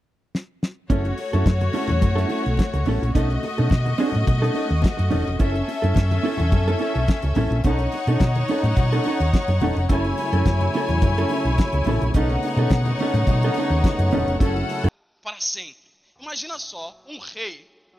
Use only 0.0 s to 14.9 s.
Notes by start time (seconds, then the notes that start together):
0.35 snare
0.63 snare
0.90 F#1 A3 C#4 E4 F#4 A4 C#5, kick, closed hi-hat, muted conga
1.05 muted clean electric guitar stroke, closed hi-hat
1.18 muted clean electric guitar stroke, open hi-hat
1.33 F#2 C#4 E4 A4, closed hi-hat
1.46 F#2, muted clean electric guitar stroke, kick, snare, closed hi-hat, muted conga, high conga
1.61 muted clean electric guitar stroke, closed hi-hat, high conga
1.73 C#4 E4 A4, open hi-hat, muted conga
1.88 E2, muted clean electric guitar stroke, closed hi-hat, low conga
2.01 F#2, muted clean electric guitar stroke, kick, closed hi-hat, muted conga, high conga, low conga
2.15 C#4 E4 A4, closed hi-hat
2.29 C#4 E4 A4, open hi-hat, muted conga
2.44 B1, muted clean electric guitar stroke, closed hi-hat
2.57 muted clean electric guitar stroke, kick, snare, closed hi-hat, muted conga, high conga
2.74 C#2, muted clean electric guitar stroke, closed hi-hat
2.85 A1 C#4 E4 A4, open hi-hat, high conga, low conga
3.02 A#1, muted clean electric guitar stroke, closed hi-hat
3.15 B1 A3 C#4 D#4 F#4 A4 D#5, kick, closed hi-hat
3.30 muted clean electric guitar stroke, closed hi-hat
3.43 muted clean electric guitar stroke, open hi-hat, muted conga
3.58 B2 C#4 D#4 A4, closed hi-hat
3.70 B2, muted clean electric guitar stroke, kick, snare, closed hi-hat, muted conga, high conga
3.86 muted clean electric guitar stroke, closed hi-hat, high conga
3.98 C#4 D#4 A4, open hi-hat, muted conga
4.12 A2, muted clean electric guitar stroke, closed hi-hat, low conga
4.27 B2, muted clean electric guitar stroke, kick, closed hi-hat, high conga, low conga
4.42 C#4 D#4 A4, closed hi-hat
4.54 C#4 D#4 A4, open hi-hat, muted conga
4.69 D#2, muted clean electric guitar stroke, closed hi-hat
4.82 muted clean electric guitar stroke, kick, snare, closed hi-hat, muted conga, high conga
4.97 F#2, muted clean electric guitar stroke, closed hi-hat
5.10 E1 C#4 D#4 A4, open hi-hat, high conga, low conga
5.26 F1, muted clean electric guitar stroke, closed hi-hat
5.39 F#1 C#4 E4 A4 E5, kick, closed hi-hat, muted conga
5.54 muted clean electric guitar stroke, closed hi-hat
5.68 muted clean electric guitar stroke, open hi-hat
5.82 F#2 C#4 E4 A4, closed hi-hat
5.95 F#2, muted clean electric guitar stroke, kick, snare, closed hi-hat, muted conga, high conga
6.11 muted clean electric guitar stroke, closed hi-hat, high conga
6.23 C#4 E4 A4, open hi-hat, muted conga
6.37 E2, muted clean electric guitar stroke, closed hi-hat, low conga
6.52 F#2, muted clean electric guitar stroke, kick, closed hi-hat, muted conga, high conga, low conga
6.68 C#4 E4 A4, closed hi-hat
6.79 C#4 E4 A4, open hi-hat
6.95 B1, muted clean electric guitar stroke, closed hi-hat
7.08 kick, snare, closed hi-hat, muted conga, high conga
7.22 C#2, muted clean electric guitar stroke, closed hi-hat
7.35 A1 C#4 E4 A4, open hi-hat, muted conga, high conga, low conga
7.51 A#1, muted clean electric guitar stroke, closed hi-hat
7.64 B1 C#4 D#4 A4 C#5 F#5, kick, closed hi-hat, muted conga
7.79 muted clean electric guitar stroke, closed hi-hat
7.92 muted clean electric guitar stroke, open hi-hat
8.07 B2 C#4 D#4 A4, closed hi-hat
8.20 B2, muted clean electric guitar stroke, kick, snare, closed hi-hat, muted conga, high conga
8.35 muted clean electric guitar stroke, closed hi-hat, high conga
8.48 C#4 D#4 A4, open hi-hat, muted conga
8.63 A2, muted clean electric guitar stroke, closed hi-hat, low conga
8.76 B2, muted clean electric guitar stroke, kick, closed hi-hat, muted conga, high conga, low conga
8.93 C#4 D#4 A4, closed hi-hat
9.04 C#4 D#4 A4, open hi-hat, muted conga
9.20 D#2, muted clean electric guitar stroke, closed hi-hat
9.33 muted clean electric guitar stroke, kick, snare, closed hi-hat, high conga
9.48 F#2, muted clean electric guitar stroke, closed hi-hat
9.60 E1 C#4 D#4 A4, open hi-hat, muted conga, high conga, low conga
9.76 F1, muted clean electric guitar stroke, closed hi-hat
9.89 F#1 C#3 F#3 A3 C#4 E4 A4 C#5 G#5, kick, closed hi-hat, muted conga
10.05 muted clean electric guitar stroke, closed hi-hat
10.18 muted clean electric guitar stroke, open hi-hat
10.33 F#2 C#4 E4 A4, closed hi-hat
10.46 F#2, muted clean electric guitar stroke, kick, snare, closed hi-hat, muted conga, high conga
10.61 muted clean electric guitar stroke, closed hi-hat, high conga
10.74 C#4 E4 A4, open hi-hat
10.89 E2, muted clean electric guitar stroke, closed hi-hat, low conga
11.02 F#2, muted clean electric guitar stroke, kick, closed hi-hat, muted conga, high conga, low conga
11.18 C#4 E4 A4, closed hi-hat
11.29 C#4 E4, open hi-hat, muted conga
11.33 A4
11.45 B1, muted clean electric guitar stroke, closed hi-hat
11.58 muted clean electric guitar stroke, kick, snare, closed hi-hat, muted conga, high conga
11.72 C#2, muted clean electric guitar stroke, closed hi-hat
11.84 A1 C#4, open hi-hat, muted conga, high conga, low conga
11.88 E4 A4
12.02 A#1, muted clean electric guitar stroke, closed hi-hat
12.13 B1 B3 C#4 D#4 A4 C#5 F#5, kick, closed hi-hat, muted conga
12.30 muted clean electric guitar stroke, closed hi-hat
12.43 muted clean electric guitar stroke, open hi-hat
12.57 B2 C#4 D#4 A4, closed hi-hat
12.70 B2, muted clean electric guitar stroke, kick, snare, closed hi-hat, muted conga, high conga
12.85 muted clean electric guitar stroke, closed hi-hat, high conga
12.99 C#4 D#4, open hi-hat, muted conga
13.03 A4
13.14 A2, muted clean electric guitar stroke, closed hi-hat, low conga
13.27 B2, muted clean electric guitar stroke, kick, closed hi-hat, high conga, low conga
13.43 C#4 D#4 A4, closed hi-hat
13.54 C#4, open hi-hat, muted conga
13.59 D#4 A4
13.70 D#2, muted clean electric guitar stroke, closed hi-hat
13.84 muted clean electric guitar stroke, kick, snare, closed hi-hat, muted conga, high conga
13.99 F#2, muted clean electric guitar stroke, closed hi-hat
14.11 E1 C#4 D#4 A4, open hi-hat, muted conga, high conga, low conga
14.27 F1, muted clean electric guitar stroke, closed hi-hat
14.39 F#1 C#3 F#3 C#4 E4 A4 F#5, kick, closed hi-hat
14.56 muted clean electric guitar stroke, closed hi-hat
14.69 muted clean electric guitar stroke, open hi-hat
14.84 F#2 E4 A4, closed hi-hat